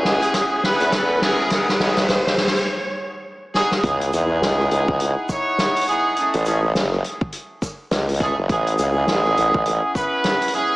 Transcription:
Already playing: horn section B3 C#4 E4 G#4, riser
0.05 wobble bass C#2, snare
0.22 closed hi-hat
0.34 kick, snare, closed hi-hat
0.63 horn section B3 C#4 E4 B4, snare
0.80 wobble bass E2, closed hi-hat
0.92 kick, snare, closed hi-hat
1.22 horn section B3 C#4 E4 G#4, snare
1.50 horn section B3 D#4 F#4 G#4, kick, snare, closed hi-hat
1.69 snare
1.80 wobble bass B1, horn section B3 D#4 F#4 G#4, snare
1.97 snare, closed hi-hat
2.09 wobble bass D#2, kick, snare, closed hi-hat
2.27 snare
2.37 snare
2.47 snare
2.56 closed hi-hat
3.54 horn section B3 D#4 F#4 G#4, snare
3.71 snare
3.84 wobble bass C#2, horn section B3 D#4 E4 G#4, kick, closed hi-hat, sub drop
4.01 closed hi-hat
4.13 wobble bass E2, horn section B3 D#4 E4 G#4, closed hi-hat, shaker
4.42 wobble bass C#2, snare, closed hi-hat
4.60 cross-stick
4.71 wobble bass C#2, closed hi-hat
4.88 wobble bass C#2, kick
5.00 closed hi-hat
5.29 horn section B3 D#4 E4 C#5, kick, cross-stick, shaker
5.58 snare, closed hi-hat
5.76 closed hi-hat
5.81 closed hi-hat
5.87 horn section B3 D#4 E4 G#4, closed hi-hat
6.17 horn section A3 C#4 E4 G#4, closed hi-hat
6.34 wobble bass A1, closed hi-hat
6.46 horn section A3 C#4 E4 G#4, closed hi-hat, shaker
6.75 wobble bass F#1, snare, closed hi-hat
6.93 cross-stick
7.04 closed hi-hat
7.21 kick
7.32 closed hi-hat
7.62 kick, cross-stick, shaker
7.91 wobble bass C#2, snare, closed hi-hat
8.09 closed hi-hat
8.14 closed hi-hat
8.20 horn section A3 C#4 E4 G#4, kick, cross-stick, closed hi-hat
8.38 wobble bass F#1
8.49 wobble bass A1, horn section B3 C#4 E4 G#4, kick, closed hi-hat
8.67 closed hi-hat
8.79 wobble bass C#2, horn section B3 C#4 E4 G#4, closed hi-hat, shaker
9.07 wobble bass A1, snare, closed hi-hat
9.25 cross-stick
9.37 wobble bass A1, closed hi-hat
9.54 wobble bass A1, kick
9.66 closed hi-hat
9.95 horn section B3 C#4 E4 B4, kick, cross-stick, shaker
10.24 snare, closed hi-hat
10.42 closed hi-hat
10.48 closed hi-hat
10.53 horn section B3 C#4 E4 G#4, closed hi-hat

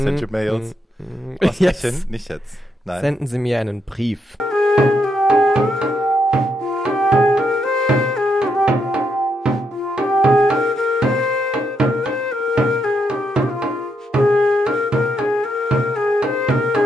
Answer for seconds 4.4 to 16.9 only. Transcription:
Already playing: santur D#4 F4 G#4 A#4, ney A#4
4.51 ney G#4, santur G#4
4.78 santur G#4, frame drum
5.04 santur G4, ney G4
5.29 santur G#4, ney G#4, frame drum
5.49 santur C5
5.56 santur A#4, ney A#4, frame drum
5.82 frame drum
5.89 santur G4
6.33 frame drum
6.61 ney F4, santur F4
6.85 santur G4, ney G4, frame drum
7.12 santur G#4, ney G#4, frame drum
7.37 santur A#4, ney A#4, frame drum
7.64 ney C5, santur C5
7.89 frame drum
8.17 ney G#4, santur G#4
8.42 ney G4, santur G4, frame drum
8.47 ney F4
8.55 ney G4, santur G4
8.68 ney F4, santur F4, frame drum
8.94 frame drum
9.01 santur G4
9.46 frame drum
9.71 santur F4, ney F4
9.98 ney G4, santur G4, frame drum
10.24 ney G#4, santur G#4, frame drum
10.50 ney A#4, frame drum
10.76 santur A#4, ney A#4
11.02 santur C5, ney C5, frame drum
11.54 frame drum
11.79 ney A#4, santur A#4, frame drum
12.05 ney C5, frame drum
12.32 ney A#4, santur A#4
12.40 santur A#4
12.48 santur A#4
12.55 santur A#4, frame drum
12.63 santur A#4
12.70 santur A#4
12.84 ney G#4, santur G#4
13.10 ney G4, frame drum
13.36 ney F4, santur F4, frame drum
13.43 ney G4
13.50 ney F4, santur F4
13.62 frame drum
14.13 santur G#4, ney G#4, frame drum
14.67 ney A#4, frame drum
14.92 santur A#4, ney A#4, frame drum
15.18 ney G#4, frame drum
15.44 ney A#4, santur A#4
15.71 santur A#4, frame drum
15.96 ney G#4, santur G#4
16.22 ney C5, frame drum
16.48 santur A#4, ney A#4, frame drum
16.75 santur G#4, ney G#4, frame drum

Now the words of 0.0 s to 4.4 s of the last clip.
send you mails. Mm, Was, yes. Mädchen? Nicht jetzt. Nein. Senden Sie mir einen Brief.